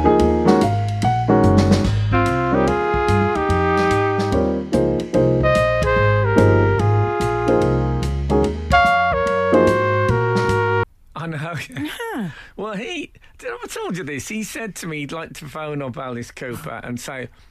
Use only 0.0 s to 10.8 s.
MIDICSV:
0, 0, Header, 1, 7, 480
1, 0, Start_track
1, 0, Tempo, 411805
1, 233, Time_signature, 4, 2, 24, 8
1, 12629, End_track
2, 0, Start_track
2, 0, Title_t, "Trumpet"
2, 0, Program_c, 0, 56
2, 2483, Note_on_c, 0, 65, 78
2, 2962, Note_on_c, 0, 67, 79
2, 2980, Note_off_c, 0, 65, 0
2, 3121, Note_on_c, 0, 68, 92
2, 3139, Note_off_c, 0, 67, 0
2, 3917, Note_on_c, 0, 67, 91
2, 3935, Note_off_c, 0, 68, 0
2, 5352, Note_off_c, 0, 67, 0
2, 6336, Note_on_c, 0, 75, 90
2, 6768, Note_off_c, 0, 75, 0
2, 6823, Note_on_c, 0, 72, 90
2, 7287, Note_on_c, 0, 70, 84
2, 7305, Note_off_c, 0, 72, 0
2, 7924, Note_on_c, 0, 68, 76
2, 7941, Note_off_c, 0, 70, 0
2, 9673, Note_off_c, 0, 68, 0
2, 10173, Note_on_c, 0, 77, 91
2, 10643, Note_on_c, 0, 73, 87
2, 10660, Note_off_c, 0, 77, 0
2, 11123, Note_on_c, 0, 72, 90
2, 11140, Note_off_c, 0, 73, 0
2, 11776, Note_on_c, 0, 70, 82
2, 11794, Note_off_c, 0, 72, 0
2, 12629, Note_off_c, 0, 70, 0
2, 12629, End_track
3, 0, Start_track
3, 0, Title_t, "Alto saxophone"
3, 0, Program_c, 1, 65
3, 2474, Note_on_c, 1, 60, 63
3, 2961, Note_on_c, 1, 63, 70
3, 2979, Note_off_c, 1, 60, 0
3, 3108, Note_on_c, 1, 65, 73
3, 3126, Note_off_c, 1, 63, 0
3, 3907, Note_on_c, 1, 63, 76
3, 3924, Note_off_c, 1, 65, 0
3, 5346, Note_off_c, 1, 63, 0
3, 6339, Note_on_c, 1, 72, 77
3, 6770, Note_off_c, 1, 72, 0
3, 6796, Note_on_c, 1, 68, 74
3, 7258, Note_on_c, 1, 67, 67
3, 7276, Note_off_c, 1, 68, 0
3, 7906, Note_on_c, 1, 65, 68
3, 7924, Note_off_c, 1, 67, 0
3, 9664, Note_off_c, 1, 65, 0
3, 10160, Note_on_c, 1, 73, 80
3, 10637, Note_on_c, 1, 70, 67
3, 10654, Note_off_c, 1, 73, 0
3, 11105, Note_on_c, 1, 66, 72
3, 11123, Note_off_c, 1, 70, 0
3, 11753, Note_off_c, 1, 66, 0
3, 11753, Note_on_c, 1, 66, 66
3, 12629, Note_off_c, 1, 66, 0
3, 12629, End_track
4, 0, Start_track
4, 0, Title_t, "Grand piano"
4, 0, Program_c, 2, 0
4, 0, Note_on_c, 2, 80, 85
4, 48, Note_on_c, 2, 53, 72
4, 56, Note_on_c, 2, 58, 62
4, 58, Note_on_c, 2, 63, 66
4, 65, Note_on_c, 2, 68, 86
4, 214, Note_off_c, 2, 80, 0
4, 527, Note_on_c, 2, 51, 75
4, 536, Note_on_c, 2, 56, 69
4, 544, Note_on_c, 2, 61, 66
4, 552, Note_on_c, 2, 66, 80
4, 669, Note_off_c, 2, 53, 0
4, 673, Note_off_c, 2, 58, 0
4, 674, Note_off_c, 2, 63, 0
4, 678, Note_off_c, 2, 68, 0
4, 685, Note_off_c, 2, 51, 0
4, 690, Note_off_c, 2, 56, 0
4, 694, Note_off_c, 2, 61, 0
4, 698, Note_off_c, 2, 66, 0
4, 735, Note_on_c, 2, 77, 68
4, 1170, Note_off_c, 2, 77, 0
4, 1218, Note_on_c, 2, 78, 86
4, 1399, Note_off_c, 2, 78, 0
4, 1493, Note_on_c, 2, 51, 75
4, 1498, Note_on_c, 2, 56, 64
4, 1505, Note_on_c, 2, 61, 64
4, 1511, Note_on_c, 2, 66, 76
4, 2111, Note_off_c, 2, 51, 0
4, 2113, Note_off_c, 2, 56, 0
4, 2117, Note_off_c, 2, 61, 0
4, 2120, Note_off_c, 2, 66, 0
4, 2930, Note_on_c, 2, 55, 52
4, 2939, Note_on_c, 2, 60, 51
4, 2944, Note_on_c, 2, 65, 49
4, 2949, Note_on_c, 2, 70, 52
4, 2955, Note_on_c, 2, 73, 60
4, 3086, Note_off_c, 2, 55, 0
4, 3090, Note_off_c, 2, 60, 0
4, 3093, Note_off_c, 2, 65, 0
4, 3095, Note_off_c, 2, 70, 0
4, 3098, Note_off_c, 2, 73, 0
4, 5024, Note_on_c, 2, 55, 51
4, 5037, Note_on_c, 2, 60, 45
4, 5043, Note_on_c, 2, 65, 47
4, 5046, Note_on_c, 2, 70, 48
4, 5048, Note_on_c, 2, 73, 55
4, 5311, Note_off_c, 2, 55, 0
4, 5317, Note_off_c, 2, 60, 0
4, 5320, Note_off_c, 2, 65, 0
4, 5322, Note_off_c, 2, 70, 0
4, 5323, Note_off_c, 2, 73, 0
4, 5503, Note_on_c, 2, 53, 55
4, 5512, Note_on_c, 2, 63, 49
4, 5515, Note_on_c, 2, 58, 49
4, 5521, Note_on_c, 2, 68, 46
4, 5523, Note_on_c, 2, 72, 59
4, 5791, Note_off_c, 2, 53, 0
4, 5795, Note_off_c, 2, 63, 0
4, 5797, Note_off_c, 2, 58, 0
4, 5800, Note_off_c, 2, 68, 0
4, 5801, Note_off_c, 2, 72, 0
4, 5981, Note_on_c, 2, 53, 57
4, 5983, Note_on_c, 2, 58, 50
4, 5986, Note_on_c, 2, 63, 52
4, 5995, Note_on_c, 2, 68, 51
4, 5999, Note_on_c, 2, 72, 61
4, 6270, Note_off_c, 2, 53, 0
4, 6271, Note_off_c, 2, 58, 0
4, 6272, Note_off_c, 2, 63, 0
4, 6277, Note_off_c, 2, 68, 0
4, 6279, Note_off_c, 2, 72, 0
4, 7411, Note_on_c, 2, 53, 59
4, 7413, Note_on_c, 2, 58, 53
4, 7418, Note_on_c, 2, 63, 56
4, 7422, Note_on_c, 2, 68, 55
4, 7432, Note_on_c, 2, 72, 61
4, 7705, Note_off_c, 2, 53, 0
4, 7706, Note_off_c, 2, 58, 0
4, 7709, Note_off_c, 2, 63, 0
4, 7710, Note_off_c, 2, 68, 0
4, 7715, Note_off_c, 2, 72, 0
4, 8702, Note_on_c, 2, 53, 52
4, 8711, Note_on_c, 2, 63, 47
4, 8713, Note_on_c, 2, 58, 46
4, 8719, Note_on_c, 2, 68, 46
4, 8724, Note_on_c, 2, 72, 54
4, 9316, Note_off_c, 2, 53, 0
4, 9321, Note_off_c, 2, 63, 0
4, 9322, Note_off_c, 2, 58, 0
4, 9324, Note_off_c, 2, 68, 0
4, 9327, Note_off_c, 2, 72, 0
4, 9666, Note_on_c, 2, 51, 55
4, 9673, Note_on_c, 2, 56, 52
4, 9676, Note_on_c, 2, 61, 54
4, 9681, Note_on_c, 2, 66, 48
4, 9688, Note_on_c, 2, 68, 66
4, 9814, Note_off_c, 2, 51, 0
4, 9818, Note_off_c, 2, 56, 0
4, 9820, Note_off_c, 2, 61, 0
4, 9822, Note_off_c, 2, 66, 0
4, 9826, Note_off_c, 2, 68, 0
4, 11100, Note_on_c, 2, 53, 71
4, 11100, Note_on_c, 2, 58, 67
4, 11108, Note_on_c, 2, 63, 60
4, 11113, Note_on_c, 2, 68, 61
4, 11118, Note_on_c, 2, 72, 72
4, 11252, Note_off_c, 2, 53, 0
4, 11252, Note_off_c, 2, 58, 0
4, 11256, Note_off_c, 2, 63, 0
4, 11258, Note_off_c, 2, 68, 0
4, 11261, Note_off_c, 2, 72, 0
4, 12629, End_track
5, 0, Start_track
5, 0, Title_t, "Upright bass"
5, 0, Program_c, 3, 32
5, 77, Note_on_c, 3, 37, 61
5, 224, Note_off_c, 3, 37, 0
5, 230, Note_on_c, 3, 39, 91
5, 697, Note_off_c, 3, 39, 0
5, 718, Note_on_c, 3, 32, 82
5, 1180, Note_off_c, 3, 32, 0
5, 1200, Note_on_c, 3, 34, 91
5, 1661, Note_off_c, 3, 34, 0
5, 1676, Note_on_c, 3, 30, 94
5, 2139, Note_off_c, 3, 30, 0
5, 2151, Note_on_c, 3, 32, 72
5, 2616, Note_off_c, 3, 32, 0
5, 2629, Note_on_c, 3, 36, 67
5, 3095, Note_off_c, 3, 36, 0
5, 3110, Note_on_c, 3, 39, 69
5, 3576, Note_off_c, 3, 39, 0
5, 3592, Note_on_c, 3, 43, 79
5, 3745, Note_on_c, 3, 41, 47
5, 3763, Note_off_c, 3, 43, 0
5, 3902, Note_off_c, 3, 41, 0
5, 3909, Note_on_c, 3, 39, 54
5, 4058, Note_off_c, 3, 39, 0
5, 4065, Note_on_c, 3, 41, 74
5, 4533, Note_off_c, 3, 41, 0
5, 4551, Note_on_c, 3, 44, 68
5, 5016, Note_off_c, 3, 44, 0
5, 5030, Note_on_c, 3, 39, 76
5, 5496, Note_off_c, 3, 39, 0
5, 5522, Note_on_c, 3, 37, 75
5, 5810, Note_off_c, 3, 37, 0
5, 5998, Note_on_c, 3, 36, 79
5, 6460, Note_off_c, 3, 36, 0
5, 6476, Note_on_c, 3, 34, 76
5, 6939, Note_off_c, 3, 34, 0
5, 6949, Note_on_c, 3, 32, 77
5, 7416, Note_off_c, 3, 32, 0
5, 7436, Note_on_c, 3, 31, 88
5, 7899, Note_off_c, 3, 31, 0
5, 7919, Note_on_c, 3, 32, 80
5, 8208, Note_off_c, 3, 32, 0
5, 8391, Note_on_c, 3, 34, 69
5, 8857, Note_off_c, 3, 34, 0
5, 8865, Note_on_c, 3, 36, 73
5, 9333, Note_off_c, 3, 36, 0
5, 9348, Note_on_c, 3, 37, 79
5, 9811, Note_off_c, 3, 37, 0
5, 9818, Note_on_c, 3, 39, 76
5, 10290, Note_off_c, 3, 39, 0
5, 10309, Note_on_c, 3, 41, 68
5, 10776, Note_off_c, 3, 41, 0
5, 10792, Note_on_c, 3, 42, 74
5, 11257, Note_off_c, 3, 42, 0
5, 11268, Note_on_c, 3, 44, 82
5, 11735, Note_off_c, 3, 44, 0
5, 11755, Note_on_c, 3, 46, 76
5, 12211, Note_off_c, 3, 46, 0
5, 12218, Note_on_c, 3, 44, 74
5, 12629, Note_off_c, 3, 44, 0
5, 12629, End_track
6, 0, Start_track
6, 0, Title_t, "Muted upright bass strokes"
6, 5835, Note_on_c, 9, 29, 35
6, 5952, Note_off_c, 9, 29, 0
6, 8237, Note_on_c, 9, 29, 38
6, 8353, Note_off_c, 9, 29, 0
6, 12629, End_track
7, 0, Start_track
7, 0, Title_t, "Drums"
7, 226, Note_on_c, 9, 51, 61
7, 342, Note_off_c, 9, 51, 0
7, 546, Note_on_c, 9, 38, 51
7, 662, Note_off_c, 9, 38, 0
7, 712, Note_on_c, 9, 44, 59
7, 712, Note_on_c, 9, 51, 70
7, 829, Note_off_c, 9, 44, 0
7, 829, Note_off_c, 9, 51, 0
7, 1028, Note_on_c, 9, 51, 46
7, 1145, Note_off_c, 9, 51, 0
7, 1186, Note_on_c, 9, 51, 72
7, 1303, Note_off_c, 9, 51, 0
7, 1667, Note_on_c, 9, 44, 60
7, 1784, Note_off_c, 9, 44, 0
7, 1828, Note_on_c, 9, 38, 64
7, 1944, Note_off_c, 9, 38, 0
7, 1991, Note_on_c, 9, 38, 89
7, 2107, Note_off_c, 9, 38, 0
7, 2149, Note_on_c, 9, 38, 33
7, 2149, Note_on_c, 9, 49, 59
7, 2151, Note_on_c, 9, 36, 61
7, 2265, Note_off_c, 9, 38, 0
7, 2265, Note_off_c, 9, 49, 0
7, 2268, Note_off_c, 9, 36, 0
7, 2465, Note_on_c, 9, 36, 46
7, 2581, Note_off_c, 9, 36, 0
7, 2631, Note_on_c, 9, 44, 48
7, 2631, Note_on_c, 9, 51, 58
7, 2748, Note_off_c, 9, 44, 0
7, 2748, Note_off_c, 9, 51, 0
7, 3116, Note_on_c, 9, 51, 54
7, 3233, Note_off_c, 9, 51, 0
7, 3425, Note_on_c, 9, 36, 53
7, 3541, Note_off_c, 9, 36, 0
7, 3592, Note_on_c, 9, 44, 43
7, 3592, Note_on_c, 9, 51, 53
7, 3709, Note_off_c, 9, 44, 0
7, 3709, Note_off_c, 9, 51, 0
7, 3907, Note_on_c, 9, 51, 39
7, 4024, Note_off_c, 9, 51, 0
7, 4077, Note_on_c, 9, 51, 53
7, 4193, Note_off_c, 9, 51, 0
7, 4394, Note_on_c, 9, 38, 40
7, 4397, Note_on_c, 9, 51, 36
7, 4511, Note_off_c, 9, 38, 0
7, 4513, Note_off_c, 9, 51, 0
7, 4552, Note_on_c, 9, 44, 48
7, 4552, Note_on_c, 9, 51, 60
7, 4669, Note_off_c, 9, 44, 0
7, 4669, Note_off_c, 9, 51, 0
7, 4874, Note_on_c, 9, 38, 40
7, 4990, Note_off_c, 9, 38, 0
7, 5037, Note_on_c, 9, 51, 51
7, 5154, Note_off_c, 9, 51, 0
7, 5512, Note_on_c, 9, 44, 54
7, 5512, Note_on_c, 9, 51, 50
7, 5628, Note_off_c, 9, 44, 0
7, 5628, Note_off_c, 9, 51, 0
7, 5822, Note_on_c, 9, 51, 43
7, 5939, Note_off_c, 9, 51, 0
7, 5987, Note_on_c, 9, 51, 50
7, 6104, Note_off_c, 9, 51, 0
7, 6300, Note_on_c, 9, 36, 39
7, 6417, Note_off_c, 9, 36, 0
7, 6468, Note_on_c, 9, 44, 57
7, 6468, Note_on_c, 9, 51, 64
7, 6584, Note_off_c, 9, 44, 0
7, 6584, Note_off_c, 9, 51, 0
7, 6783, Note_on_c, 9, 36, 72
7, 6789, Note_on_c, 9, 51, 65
7, 6900, Note_off_c, 9, 36, 0
7, 6905, Note_off_c, 9, 51, 0
7, 7435, Note_on_c, 9, 44, 53
7, 7435, Note_on_c, 9, 51, 61
7, 7551, Note_off_c, 9, 44, 0
7, 7551, Note_off_c, 9, 51, 0
7, 7916, Note_on_c, 9, 51, 47
7, 8033, Note_off_c, 9, 51, 0
7, 8399, Note_on_c, 9, 44, 51
7, 8399, Note_on_c, 9, 51, 57
7, 8516, Note_off_c, 9, 44, 0
7, 8516, Note_off_c, 9, 51, 0
7, 8715, Note_on_c, 9, 51, 43
7, 8831, Note_off_c, 9, 51, 0
7, 8874, Note_on_c, 9, 51, 53
7, 8991, Note_off_c, 9, 51, 0
7, 9355, Note_on_c, 9, 44, 57
7, 9355, Note_on_c, 9, 51, 58
7, 9472, Note_off_c, 9, 44, 0
7, 9472, Note_off_c, 9, 51, 0
7, 9669, Note_on_c, 9, 51, 40
7, 9785, Note_off_c, 9, 51, 0
7, 9838, Note_on_c, 9, 51, 52
7, 9955, Note_off_c, 9, 51, 0
7, 10147, Note_on_c, 9, 36, 69
7, 10156, Note_on_c, 9, 51, 59
7, 10263, Note_off_c, 9, 36, 0
7, 10273, Note_off_c, 9, 51, 0
7, 10317, Note_on_c, 9, 44, 58
7, 10434, Note_off_c, 9, 44, 0
7, 10626, Note_on_c, 9, 36, 41
7, 10742, Note_off_c, 9, 36, 0
7, 10803, Note_on_c, 9, 51, 57
7, 10920, Note_off_c, 9, 51, 0
7, 11115, Note_on_c, 9, 51, 41
7, 11231, Note_off_c, 9, 51, 0
7, 11271, Note_on_c, 9, 44, 58
7, 11271, Note_on_c, 9, 51, 60
7, 11388, Note_off_c, 9, 44, 0
7, 11388, Note_off_c, 9, 51, 0
7, 11753, Note_on_c, 9, 51, 50
7, 11869, Note_off_c, 9, 51, 0
7, 12065, Note_on_c, 9, 38, 47
7, 12182, Note_off_c, 9, 38, 0
7, 12227, Note_on_c, 9, 44, 49
7, 12227, Note_on_c, 9, 51, 52
7, 12343, Note_off_c, 9, 44, 0
7, 12343, Note_off_c, 9, 51, 0
7, 12629, End_track
0, 0, End_of_file